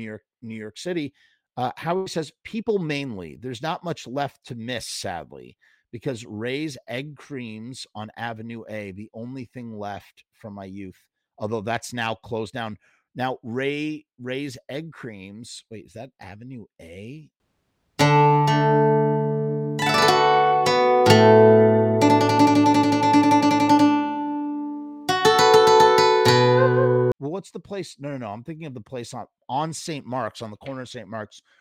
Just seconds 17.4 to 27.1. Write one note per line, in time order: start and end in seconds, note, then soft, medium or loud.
17.99 20.66 D3 soft
17.99 20.80 D4 medium
18.47 20.24 A3 soft
19.79 21.27 A5 soft
19.79 21.14 B5 soft
19.86 21.61 E5 soft
19.86 21.47 F#5 soft
19.94 21.79 D5 soft
19.98 22.02 B4 soft
20.02 22.22 A4 soft
20.08 22.51 F#4 medium
20.66 23.76 B3 medium
21.06 23.81 A2 soft
21.06 24.43 A3 medium
22.01 22.09 D4 soft
22.10 22.20 D4 soft
22.21 22.29 D4 soft
22.29 22.39 D4 soft
22.39 22.47 D4 soft
22.47 22.55 D4 soft
22.55 22.65 D4 soft
22.66 22.74 D4 soft
22.74 22.83 D4 soft
22.83 22.92 D4 soft
22.92 23.02 D4 soft
23.03 23.13 D4 soft
23.13 23.23 D4 soft
23.23 23.31 D4 soft
23.31 23.42 D4 soft
23.42 23.50 D4 soft
23.51 23.59 D4 soft
23.60 23.69 D4 soft
23.69 23.79 D4 soft
23.79 26.59 D4 soft
25.09 27.12 F#4 soft
25.25 25.53 A4 medium
25.39 25.66 B4 medium
25.54 25.79 A4 medium
25.67 25.97 B4 medium
25.80 27.12 A4 medium
25.98 26.28 B4 medium
26.25 27.12 B2 soft
26.25 27.12 B4 medium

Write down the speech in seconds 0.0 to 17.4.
York New York City?" Uh, Howie says, "People mainly. There's not much left to miss, sadly." Because Ray's egg creams on Avenue A, the only thing left from my youth, although that's now closed down. Now, Ray Ray's egg creams. Wait, is that Avenue A?